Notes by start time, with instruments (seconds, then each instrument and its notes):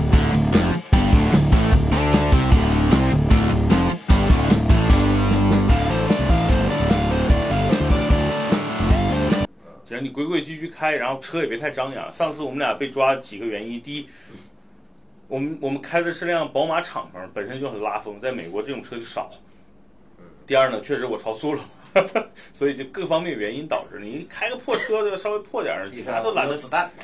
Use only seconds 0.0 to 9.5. Already playing: picked electric bass D1
0.12 picked electric bass D1, overdriven electric guitar D2 D3, kick, ride
0.32 picked electric bass D1, overdriven electric guitar D2, ride
0.52 picked electric bass F1, overdriven electric guitar F2 F3, snare, ride
0.73 muted picked electric bass stroke, muted overdriven electric guitar stroke, ride
0.93 picked electric bass G1, overdriven electric guitar G2 G3, kick, ride
1.13 picked electric bass D1, overdriven electric guitar D2 D3, kick, ride
1.32 picked electric bass D1, overdriven electric guitar D2, snare, ride
1.52 picked electric bass A1, overdriven electric guitar A2 A3, kick, ride
1.72 picked electric bass D1, overdriven electric guitar D2, kick, ride
1.92 picked electric bass D2, overdriven electric guitar D3 D4, ride
2.13 snare, ride
2.32 picked electric bass C2, overdriven electric guitar C3 C4, kick, ride
2.51 picked electric bass D1, overdriven electric guitar D2 D3, kick, ride
2.72 ride
2.91 picked electric bass C2, overdriven electric guitar C3 C4, snare, ride
3.11 picked electric bass D1, overdriven electric guitar D2, ride
3.30 picked electric bass D1, overdriven electric guitar D2 D3, kick, ride
3.50 picked electric bass D1, overdriven electric guitar D2, ride
3.70 picked electric bass F1, overdriven electric guitar F2 F3, snare, ride
3.90 muted overdriven electric guitar stroke, muted picked electric bass stroke, ride
4.09 picked electric bass G1, overdriven electric guitar G2 G3, kick, ride
4.29 picked electric bass D1, overdriven electric guitar D2 D3, kick, ride
4.49 picked electric bass D1, overdriven electric guitar D2, snare, ride
4.70 picked electric bass A1, overdriven electric guitar A2 A3, kick, ride
4.89 picked electric bass G1, overdriven electric guitar G2 G3, kick, ride
5.10 ride
5.31 snare
5.51 snare
5.69 picked electric bass D1, overdriven electric guitar D2 A2 D3, electric slide guitar F5, kick, crash
5.89 picked electric bass A1, overdriven electric guitar D2 A2 D3, electric slide guitar C5, closed hi-hat
6.09 overdriven electric guitar D2 A2 D3, electric slide guitar D5, snare, closed hi-hat
6.19 picked electric bass C2
6.29 picked electric bass A1, overdriven electric guitar D2 A2 D3, electric slide guitar F5, kick, closed hi-hat
6.48 picked electric bass G1, overdriven electric guitar D2 A2 D3, electric slide guitar C5, kick, closed hi-hat
6.69 overdriven electric guitar D2 A2 D3, electric slide guitar D5, closed hi-hat
6.80 picked electric bass D1
6.89 overdriven electric guitar D2 A2 D3, electric slide guitar F5, snare, closed hi-hat
7.10 overdriven electric guitar D2 A2 D3, electric slide guitar C5, closed hi-hat
7.29 picked electric bass D1, overdriven electric guitar D2 A2 D3, electric slide guitar D5, kick, closed hi-hat
7.50 picked electric bass G1, overdriven electric guitar D2 A2 D3, electric slide guitar F5, closed hi-hat
7.69 overdriven electric guitar D2 A2 D3, electric slide guitar C5, snare, closed hi-hat
7.81 picked electric bass D2
7.90 picked electric bass A1, overdriven electric guitar D2 A2 D3, electric slide guitar D5, kick, closed hi-hat
8.10 picked electric bass D2, overdriven electric guitar D2 A2 D3, electric slide guitar D5, kick, closed hi-hat
8.30 overdriven electric guitar D2 A2 D3, closed hi-hat
8.50 overdriven electric guitar D2 A2 D3, snare, closed hi-hat
8.62 snare
8.69 overdriven electric guitar D2 A2 D3, closed hi-hat
8.80 picked electric bass F1
8.90 picked electric bass G1, overdriven electric guitar G2 D3 G3, electric slide guitar F5, kick, closed hi-hat
9.09 picked electric bass D2, overdriven electric guitar G2 D3 G3, electric slide guitar C5, closed hi-hat
9.29 overdriven electric guitar G2 D3 G3, electric slide guitar D5, snare, closed hi-hat
9.40 picked electric bass E1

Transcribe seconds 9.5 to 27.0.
嗯，只要你规规矩矩开，然后车也别太张扬。上次我们俩被抓几个原因，第一，我们我们开的是辆宝马敞篷，本身就很拉风，在美国这种车就少。第二呢，确实我超速了，所以就各方面原因导致你开个破车就稍微破点儿，警察都懒得子弹。